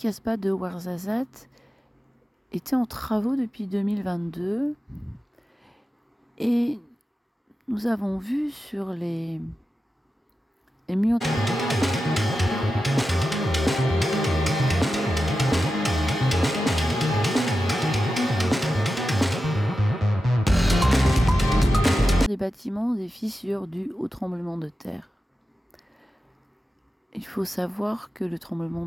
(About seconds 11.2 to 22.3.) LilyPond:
<<
  \new Staff \with { instrumentName = "Synth bell" } { \time 4/4 \key f \minor \tempo 4 = 130 r1 | r1 | r1 | r1 |
r1 | r8. c'''16 r8. c'''16 r8. ees'''16 r4 | }
  \new Staff \with { instrumentName = "String section" } { \time 4/4 \key f \minor << { aes'1 | g'1 | aes'1~ | aes'1~ |
aes'2 r2 | g'1 | } \\ { <ces bes ges'>1 | <ees aes f'>1~ | <ees aes f'>1 | <ces bes ges'>1~ |
<ces bes ges'>2 r2 | <ees aes f'>1 | } >> }
  \new Staff \with { instrumentName = "Acid bass" } { \clef bass \time 4/4 \key f \minor ees16 aes,16 aes16 ces'16 ges,8 aes16 ees16 aes,16 aes16 ges,16 aes16 aes,16 aes,16 des16 aes,16 | f,16 f16 aes16 ees,8 f16 c16 f,16 f16 aes16 ees,8 f16 c16 f,16 f16 | aes16 ees,8 f16 c16 f,16 f16 aes16 ees,8 f16 c16 f,16 f16 aes16 ees,16~ | ees,16 aes16 ees16 aes,16 aes16 ces'16 ges,8 aes16 ees16 aes,16 aes16 ces'16 ges,8 aes16 |
ees16 aes,16 aes16 ces'16 ges,8 aes16 ees16 aes,16 aes16 aes,16 aes16 aes,16 ges,16 ces16 aes,16 | f,16 r16 f16 f,16 r16 f,16 bes,16 f,16 r16 f16 f,16 r16 f,16 bes,16 f,16 r16 | }
  \new Staff \with { instrumentName = "Detuned saw bass" } { \clef bass \time 4/4 \key f \minor r1 | r1 | r1 | r1 |
r1 | f,,8 r16 c,8 r16 f,,8 r16 f,,8 r8 f,,8 r16 | }
  \new DrumStaff \with { instrumentName = "Drums" } \drummode { \time 4/4 cymr8 cymr16 cymr16 cymr16 sn16 cymr8 cymr8 cymr8 r8 cymr16 sn16 | cymr16 cymr16 cymr8 cymr16 sn8. cymr16 cymr16 cymr8 cymr8 cymr16 sn16 | cymr8 cymr16 cymr16 cymr16 sn16 cymr8 cymr8 cymr8 cymr16 sn16 cymr16 sn16 | cymr16 cymr16 cymr8 cymr16 sn16 cymr8 cymr16 cymr16 cymr8 cymr8 cymr16 sn16 |
cymr8 cymr16 cymr16 cymr16 sn16 cymr8 r4 r4 | <cymc hh bd cymr>16 cymr16 <hh cymr>16 hh16 <hc hh cymr sn>16 sn16 <hh bd cymr>16 <hh bd>16 <hh cymr>16 cymr16 <hh bd cymr>16 hh16 <hc hh cymr sn>8 <hh cymr>16 <hh sn>16 | }
>>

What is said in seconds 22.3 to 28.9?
des bâtiments des fissures dues au tremblement de terre. Il faut savoir que le tremblement